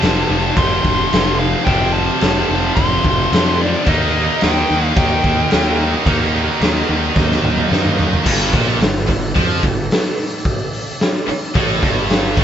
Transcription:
Already playing: distorted electric guitar F2 C3 F3, tonewheel organ F4 C5 G5, lead electric guitar A5
0.02 picked electric bass F1, distorted electric guitar F2 C3 F3, snare, crash
0.29 picked electric bass F1, distorted electric guitar F2 C3 F3
0.57 picked electric bass F1, distorted electric guitar F2 C3 F3, lead electric guitar C6, kick, crash
0.84 picked electric bass F1, kick
1.12 picked electric bass F1, distorted electric guitar F2 C3 F3, snare, crash
1.39 distorted electric guitar F2 C3 F3, lead electric guitar F5
1.65 picked electric bass F1, distorted electric guitar F2 C3 F3, lead electric guitar G5, kick, crash
1.92 lead electric guitar A5
2.21 picked electric bass F1, distorted electric guitar F2 C3 F3, snare, crash
2.50 picked electric bass F1, distorted electric guitar F2 C3 F3
2.76 picked electric bass F1, distorted electric guitar F2 C3 F3, lead electric guitar C6, kick, crash
3.04 picked electric bass F1, kick
3.32 picked electric bass F2, distorted electric guitar F2 C3 F3, snare, crash
3.61 distorted electric guitar F2 C3 F3, lead electric guitar D5
3.86 picked electric bass D#2, distorted electric guitar D#3 A#3 D#4, tonewheel organ D#4 A#4 F5, lead electric guitar D#5, kick, crash
4.41 picked electric bass D#2, distorted electric guitar D#3 A#3 D#4, lead electric guitar G5, snare, crash
4.71 picked electric bass D#2, distorted electric guitar D#3 A#3 D#4
4.96 picked electric bass D#2, distorted electric guitar D#3 A#3 D#4, lead electric guitar G5, kick, crash
5.24 picked electric bass D#2, kick
5.51 picked electric bass D#2, distorted electric guitar D#3 A#3 D#4, snare, crash
5.79 distorted electric guitar D#3 A#3 D#4
6.06 picked electric bass D#2, distorted electric guitar D#3 A#3 D#4, tonewheel organ G5, kick, crash
6.61 picked electric bass D#2, distorted electric guitar D#3 A#3 D#4, snare, crash
6.88 picked electric bass D#2, distorted electric guitar D#3 A#3 D#4
7.16 picked electric bass D#2, distorted electric guitar D#3 A#3 D#4, kick, snare
7.32 snare
7.44 picked electric bass D#2, mid tom
7.57 mid tom
7.70 picked electric bass F#2, distorted electric guitar D#3 A#3 D#4, snare
7.86 mid tom
7.98 distorted electric guitar D#3 A#3 D#4, floor tom
8.13 floor tom
8.26 picked electric bass G1, distorted electric guitar G2, tonewheel organ G3 D4 A4, kick, crash
8.53 picked electric bass A#1, distorted electric guitar A#2, kick, open hi-hat
8.80 picked electric bass G1, distorted electric guitar G2, snare, open hi-hat
9.07 picked electric bass G1, distorted electric guitar G2, kick, open hi-hat
9.35 picked electric bass F2, distorted electric guitar F3, kick, open hi-hat
9.62 picked electric bass G1, distorted electric guitar G2, kick, open hi-hat
9.91 snare, open hi-hat
10.17 open hi-hat
10.45 kick, open hi-hat
10.73 open hi-hat
11.00 snare, open hi-hat
11.28 muted distorted electric guitar stroke, muted picked electric bass stroke, open hi-hat
11.55 picked electric bass A1, distorted electric guitar A2, kick, open hi-hat
11.83 picked electric bass G1, distorted electric guitar G2, kick, open hi-hat
12.10 snare, open hi-hat
12.37 picked electric bass A1, distorted electric guitar A2, kick, open hi-hat

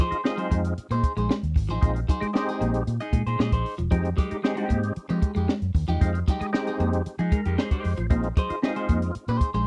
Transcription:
0.00 clean electric guitar D#4 G#4 C5
0.11 tonewheel organ D#4 F4, muted fingered electric bass stroke, closed hi-hat
0.24 tonewheel organ G#3 C4 D#4 F4, clean electric guitar D#4 G#4 D#5, muted clean electric guitar stroke, snare
0.37 clean electric guitar F#3 D#4 G#4 C5, closed hi-hat
0.51 fingered electric bass F2, clean electric guitar G#3, kick, closed hi-hat
0.65 closed hi-hat
0.78 muted fingered electric bass stroke, closed hi-hat
0.91 fingered electric bass A#2, clean electric guitar A#3 D#4 G#4 C5, closed hi-hat
1.03 muted clean electric guitar stroke, kick, closed hi-hat
1.17 fingered electric bass A#1, clean electric guitar G#3 D#4 G#4 C5, closed hi-hat
1.29 clean electric guitar G#3, snare
1.43 fingered electric bass D#2, closed hi-hat
1.56 fingered electric bass G#1, muted clean electric guitar stroke, kick, open hi-hat
1.69 fingered electric bass A1, clean electric guitar F3 D#4 G#4 C5, closed hi-hat
1.81 fingered electric bass A#1, tonewheel organ G#3 C4 D#4 F4, kick, closed hi-hat
1.95 muted clean electric guitar stroke, closed hi-hat
2.08 clean electric guitar F#3 D#4 G#4 C5, kick, closed hi-hat
2.21 clean electric guitar G#3, tonewheel organ D#4 G4, muted fingered electric bass stroke, closed hi-hat
2.33 tonewheel organ G#3 C4 D#4 G4, clean electric guitar D#4 G#4, snare
2.38 clean electric guitar C5
2.49 clean electric guitar D#4 G#4 D#5, closed hi-hat
2.61 fingered electric bass A#1, clean electric guitar A#3, closed hi-hat
2.74 closed hi-hat
2.87 fingered electric bass A#2, closed hi-hat
3.00 clean electric guitar D#4 G#4 D#5, closed hi-hat
3.13 fingered electric bass A#2, clean electric guitar G#3, kick, closed hi-hat
3.27 fingered electric bass A#2, clean electric guitar D#4 G#4 C5, closed hi-hat
3.39 fingered electric bass A#2, clean electric guitar G#3 D#4 G#4 D#5, snare
3.52 fingered electric bass A#1, clean electric guitar D#4 G#4 C5, kick, closed hi-hat
3.65 muted clean electric guitar stroke, open hi-hat
3.78 fingered electric bass E1, clean electric guitar F3, closed hi-hat
3.91 fingered electric bass F2, clean electric guitar F3, tonewheel organ G#3 C4 D#4 G4, kick, closed hi-hat
4.04 muted clean electric guitar stroke, closed hi-hat
4.17 clean electric guitar F#3 G#3 D#4 G4, kick, closed hi-hat
4.31 tonewheel organ D#4 G4, muted fingered electric bass stroke, closed hi-hat
4.42 clean electric guitar G#3 D#4 G#4, tonewheel organ G#3 C4 D#4 G4, muted clean electric guitar stroke, snare
4.55 clean electric guitar G#3 D#4 G4, closed hi-hat
4.69 fingered electric bass G#2, clean electric guitar A#3, kick, closed hi-hat
4.83 closed hi-hat
4.96 muted fingered electric bass stroke, closed hi-hat
5.09 fingered electric bass F3, clean electric guitar G#3 C4 D#4 G4, closed hi-hat
5.22 muted clean electric guitar stroke, kick, closed hi-hat
5.35 fingered electric bass F2, clean electric guitar G#3 D#4 G4, closed hi-hat
5.48 clean electric guitar G#3, snare
5.62 fingered electric bass F#2, closed hi-hat
5.75 fingered electric bass D#2, muted clean electric guitar stroke, kick, open hi-hat
5.88 fingered electric bass E2, clean electric guitar F3 G#3 D#4 G4, closed hi-hat
6.01 fingered electric bass F2, tonewheel organ G#3 C4 D#4 F4, kick, closed hi-hat
6.14 muted clean electric guitar stroke, closed hi-hat
6.28 clean electric guitar F#3 G#3 D#4 G4, kick, snare, closed hi-hat
6.40 clean electric guitar G#3, tonewheel organ D#4 G#4, muted fingered electric bass stroke, closed hi-hat
6.53 tonewheel organ G#3 C4 D#4 G4, clean electric guitar G#3 D#4 G4, snare
6.67 clean electric guitar G#3 D#4 G#4, closed hi-hat
6.80 fingered electric bass F2, clean electric guitar A#3, closed hi-hat
6.93 closed hi-hat
7.06 muted fingered electric bass stroke, closed hi-hat
7.19 fingered electric bass F3, clean electric guitar G#3 D#4 G#4, closed hi-hat
7.32 clean electric guitar G#3, tonewheel organ A#4, kick, closed hi-hat
7.45 fingered electric bass F2, clean electric guitar G#3 D#4 G4, closed hi-hat
7.58 clean electric guitar G#3 D#4 G#4, tonewheel organ C5, snare
7.71 clean electric guitar G#3 D#4 G4, kick, closed hi-hat
7.84 fingered electric bass F2, muted clean electric guitar stroke, open hi-hat
7.97 fingered electric bass A1, clean electric guitar F3, closed hi-hat
8.10 fingered electric bass A#1, tonewheel organ G#3 C4 D#4 F4, clean electric guitar A#3, kick, closed hi-hat
8.24 muted clean electric guitar stroke, closed hi-hat
8.37 clean electric guitar F#3 D#4 G#4 C5, kick, closed hi-hat
8.49 tonewheel organ D#4 F4, muted fingered electric bass stroke, closed hi-hat
8.62 tonewheel organ G#3 C4 D#4 E4, clean electric guitar D#4 G#4 D#5, muted clean electric guitar stroke, snare
8.69 tonewheel organ F4
8.76 clean electric guitar G#3 D#4 G#4 C5, closed hi-hat
8.89 fingered electric bass F2, clean electric guitar A#3, kick, closed hi-hat
9.02 closed hi-hat
9.15 muted fingered electric bass stroke, closed hi-hat
9.28 fingered electric bass A#2, clean electric guitar A#3 D#4 G#4 C5, closed hi-hat
9.41 muted clean electric guitar stroke, kick, closed hi-hat
9.54 fingered electric bass A#1, clean electric guitar G#3 D#4 G#4 C5, closed hi-hat

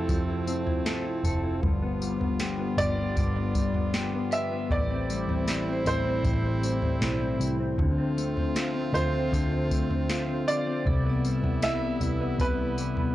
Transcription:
Already playing: brass ensemble C3 F3 A3 C4, clean electric guitar C4 E4 A4, felt piano A4
0.09 picked electric bass F2, clean electric guitar F3, kick, floor tom, tambourine
0.28 clean electric guitar E4
0.47 clean electric guitar C4, tambourine
0.66 clean electric guitar E4, floor tom
0.86 picked electric bass G2, clean electric guitar A4, snare, tambourine
1.05 clean electric guitar E4
1.24 picked electric bass F1, clean electric guitar A4, floor tom, tambourine
1.44 clean electric guitar E4
1.62 picked electric bass G1, clean electric guitar G2, brass ensemble D3 G3 B3 F4, kick, floor tom
1.82 clean electric guitar B3
2.02 clean electric guitar G3, tambourine
2.21 clean electric guitar B3, floor tom
2.40 clean electric guitar G4, snare, tambourine
2.59 clean electric guitar B3
2.77 picked electric bass G1, clean electric guitar G4, felt piano D5, floor tom, tambourine
2.98 clean electric guitar B3
3.16 picked electric bass G1, clean electric guitar G2, vibraphone D5, kick, floor tom, tambourine
3.36 clean electric guitar B3
3.55 clean electric guitar G3, kick, tambourine
3.74 clean electric guitar B3, floor tom
3.94 clean electric guitar G4, snare, tambourine
4.13 clean electric guitar B3
4.31 clean electric guitar G4, vibraphone B4, felt piano E5, tambourine
4.52 clean electric guitar B3
4.69 picked electric bass A1, clean electric guitar A2, brass ensemble E3 G3 A3 C4 E4, felt piano D5, kick, floor tom
4.90 clean electric guitar C4
5.10 clean electric guitar G3, tambourine
5.28 picked electric bass A1, clean electric guitar C4, floor tom
5.47 clean electric guitar E4, vibraphone G4, snare, tambourine
5.67 clean electric guitar C4
5.73 vibraphone C5
5.86 picked electric bass A1, clean electric guitar E4, felt piano C5, floor tom, tambourine
5.97 vibraphone D5
6.05 clean electric guitar C4
6.24 picked electric bass A1, clean electric guitar A2, kick, floor tom, tambourine
6.43 clean electric guitar C4
6.63 clean electric guitar G3, tambourine
6.82 clean electric guitar C4, floor tom
7.01 picked electric bass B1, clean electric guitar E4, snare, tambourine
7.20 clean electric guitar C4
7.39 picked electric bass C2, clean electric guitar E4, tambourine
7.60 clean electric guitar C4
7.78 picked electric bass D2, clean electric guitar D3, brass ensemble D3 F3 A3 C4 F4, kick, floor tom
7.98 clean electric guitar C4
8.17 clean electric guitar A3, tambourine
8.36 clean electric guitar C4, floor tom
8.55 clean electric guitar F4, snare, tambourine
8.74 clean electric guitar C4
8.93 picked electric bass D2, clean electric guitar F4, felt piano C5, floor tom, tambourine
9.13 clean electric guitar C4
9.32 picked electric bass D2, clean electric guitar D3, kick, floor tom, tambourine
9.51 clean electric guitar C4
9.71 clean electric guitar A3, kick, tambourine
9.90 clean electric guitar C4, floor tom
10.09 clean electric guitar F4, snare, tambourine
10.29 clean electric guitar C4
10.47 clean electric guitar F4, felt piano D5, tambourine
10.67 clean electric guitar C4
10.86 picked electric bass C2, clean electric guitar C3, brass ensemble C3 E3 G3 B3 E4, vibraphone A4, kick, floor tom
11.05 clean electric guitar B3
11.09 vibraphone D5
11.24 clean electric guitar G3, tambourine
11.34 vibraphone E5
11.43 picked electric bass C2, clean electric guitar B3, floor tom
11.62 clean electric guitar E4, felt piano E5, snare, tambourine
11.82 clean electric guitar B3
12.01 picked electric bass C2, clean electric guitar E4, floor tom, tambourine
12.20 clean electric guitar B3
12.39 picked electric bass C2, clean electric guitar C3, felt piano B4, kick, floor tom, tambourine
12.59 clean electric guitar B3
12.78 clean electric guitar G3, tambourine
12.97 clean electric guitar B3, floor tom

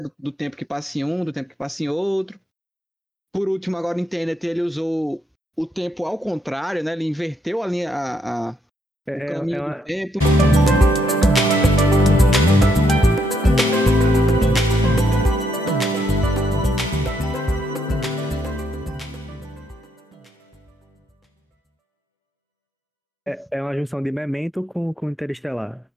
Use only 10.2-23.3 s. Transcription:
Already playing: fretless electric bass D2, string machine D3 A3 C4 E4 G4
10.25 steel pan G4, high bongo, shaker
10.39 steel pan D5, closed hi-hat, mid tom
10.51 tine electric piano G3 D4 B4, shaker
10.57 tine electric piano A5
10.66 steel pan C5, closed hi-hat, high bongo, shaker
10.80 string machine G3 D4 A4 B4, steel pan G4, kick, shaker
10.96 closed hi-hat, shaker
11.08 steel pan D5, shaker
11.21 tine electric piano G3 D4 B4 E5, kick, closed hi-hat, mid tom, high bongo, shaker
11.36 steel pan G4, clap, shaker
11.50 steel pan E5, closed hi-hat, shaker
11.63 fretless electric bass G1, tine electric piano G3 D4 B4 E5, kick, high bongo, shaker
11.78 steel pan D5, closed hi-hat, shaker
11.92 steel pan G4, shaker
12.06 closed hi-hat, mid tom, shaker
12.20 fretless electric bass B1, steel pan B4, kick, high bongo, shaker
12.34 steel pan B4, clap, closed hi-hat, shaker
12.47 fretless electric bass G2, steel pan G4, mid tom, shaker
12.61 steel pan E5, kick, closed hi-hat, high bongo, shaker
12.76 fretless electric bass D2, shaker
12.89 steel pan G5, closed hi-hat, shaker
13.02 fretless electric bass A1, string machine A3 C4 E4 G4 B5, steel pan G4, synth texture B4 B5, kick, shaker
13.18 high bongo
13.31 steel pan B4, shaker
13.44 tine electric piano A3 C4 G4 B4, kick, mid tom, shaker
13.59 steel pan G4, clap, high bongo, shaker
13.73 steel pan C5, shaker
13.85 fretless electric bass A1, tine electric piano A3 C4 G4 B5, high bongo, shaker
14.01 steel pan B4, shaker
14.14 steel pan G4, shaker
14.28 high bongo, shaker
14.41 fretless electric bass A1, tine electric piano A3 G4 B4 C5, steel pan B4, kick, mid tom, shaker
14.56 clap, high bongo, shaker
14.70 steel pan G4, shaker
14.84 steel pan C5, mid tom
14.94 tine electric piano G3 D4 B4, high bongo, shaker
15.00 tine electric piano A5
15.12 steel pan B4, shaker
15.25 string machine G3 D4 A4, steel pan G4, kick, high bongo, shaker
15.40 shaker
15.53 steel pan D5, shaker
15.66 tine electric piano G3 D4 B4 E5, mid tom, high bongo, shaker
15.81 steel pan G4, clap, shaker
15.94 steel pan E5, high bongo, shaker
16.08 fretless electric bass G1, tine electric piano G3 D4 B4 E5, shaker
16.23 steel pan D5, kick, shaker
16.36 steel pan G4, high bongo, shaker
16.51 mid tom, shaker
16.63 fretless electric bass B1, tine electric piano G3 D4 B4 A5, steel pan D5, kick, high bongo, shaker
16.79 clap, shaker
16.92 fretless electric bass D2, steel pan G4, mid tom, shaker
17.06 steel pan E5, kick, high bongo, shaker
17.18 fretless electric bass D2, tine electric piano D3 C4 G4, string machine D3 A3 C4 E4 G4, shaker
17.23 tine electric piano G5
17.34 steel pan C5, high bongo, shaker
17.48 fretless electric bass D2, steel pan G4, kick, shaker
17.75 steel pan C5, high bongo, shaker
17.89 tine electric piano D3 C4 G4 E5, kick, mid tom, shaker
18.03 steel pan G4, clap, high bongo, shaker
18.18 steel pan D5, shaker
18.30 fretless electric bass D2, tine electric piano D3 C4 G4 E5, shaker
18.45 steel pan C5, high bongo, shaker
18.59 steel pan G4, shaker
18.73 high bongo, shaker
18.86 fretless electric bass D2, tine electric piano D3 C4 G4 G5, steel pan C5, kick, mid tom, shaker
19.00 clap, shaker
19.14 steel pan G4, high bongo, shaker
19.28 steel pan D5, mid tom
19.40 tine electric piano G3 D4 B4, high bongo, shaker
19.45 tine electric piano A5
19.56 steel pan C5, shaker
19.69 string machine G3 D4 A4 B4, steel pan G4, kick, shaker
19.83 high bongo, shaker
19.97 steel pan D5, shaker
20.11 tine electric piano G3 D4 B4 E5, mid tom, high bongo, shaker
20.25 steel pan G4, clap, shaker
20.40 steel pan E5, shaker
20.52 fretless electric bass G1, tine electric piano G3 D4 B4 E5, high bongo, shaker
20.67 steel pan D5, kick, shaker
20.81 steel pan G4, high bongo, shaker
20.95 mid tom, shaker
21.08 fretless electric bass G1, steel pan D5, kick, shaker
21.22 fretless electric bass D2, clap, high bongo, shaker
21.37 steel pan G4, mid tom, shaker
21.51 steel pan E5, kick, high bongo, shaker
21.65 fretless electric bass D2, shaker
21.79 steel pan D5, shaker

